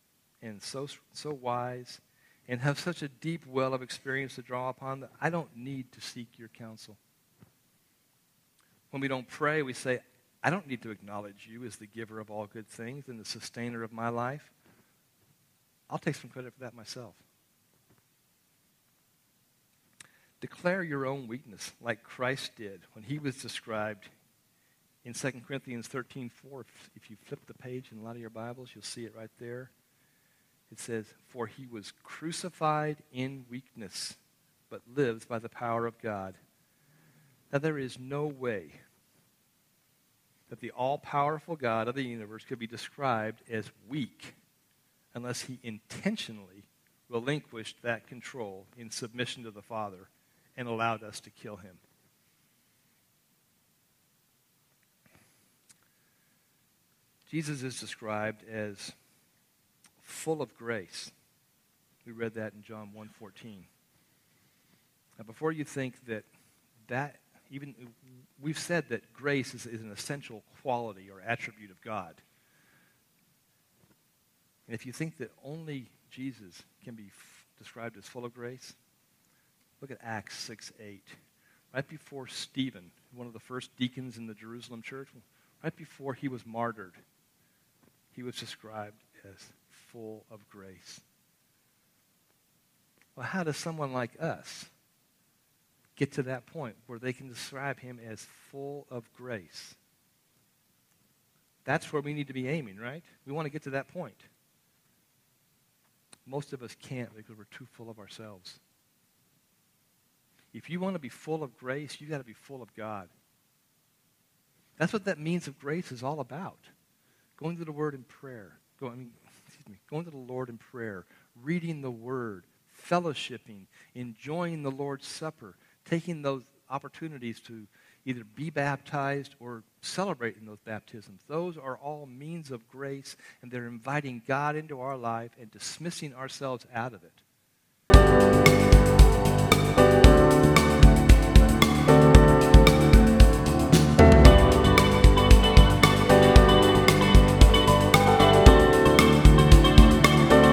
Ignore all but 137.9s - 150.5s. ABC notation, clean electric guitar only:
X:1
M:4/4
L:1/16
Q:1/4=114
K:G
V:1 name="Clean electric guitar"
z16 | z16 | z16 | [DFB] z2 [DFB] [DFB] z2 [DFB] z [DFB] [DFB] z [DFB] z2 [DFB] |
z [DFB] [DFB] z2 [DFB] z3 [DFB] z4 [DFB] z | [DFc] z2 [DFc] [DFc] z2 [DFc] z [DFc] [DFc] z [DFc] z2 [DFc] |]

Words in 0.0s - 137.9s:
and so, so wise and have such a deep well of experience to draw upon that I don't need to seek your counsel. When we don't pray, we say, I don't need to acknowledge you as the giver of all good things and the sustainer of my life. I'll take some credit for that myself. Declare your own weakness like Christ did when he was described in 2 Corinthians 13 4. If you flip the page in a lot of your Bibles, you'll see it right there. It says, For he was crucified in weakness, but lives by the power of God. Now, there is no way that the all powerful God of the universe could be described as weak unless he intentionally relinquished that control in submission to the Father and allowed us to kill him. Jesus is described as full of grace. We read that in John 1:14. Now, before you think that that even we've said that grace is, is an essential quality or attribute of God. And if you think that only Jesus can be f- described as full of grace, look at Acts 6 8. Right before Stephen, one of the first deacons in the Jerusalem church, right before he was martyred, he was described as full of grace. Well, how does someone like us get to that point where they can describe him as full of grace? That's where we need to be aiming, right? We want to get to that point. Most of us can't because we're too full of ourselves. If you want to be full of grace, you've got to be full of God. That's what that means of grace is all about. Going to the Word in prayer. Going, me, going to the Lord in prayer, reading the Word, fellowshipping, enjoying the Lord's Supper, taking those opportunities to either be baptized or celebrating those baptisms. Those are all means of grace, and they're inviting God into our life and dismissing ourselves out of it.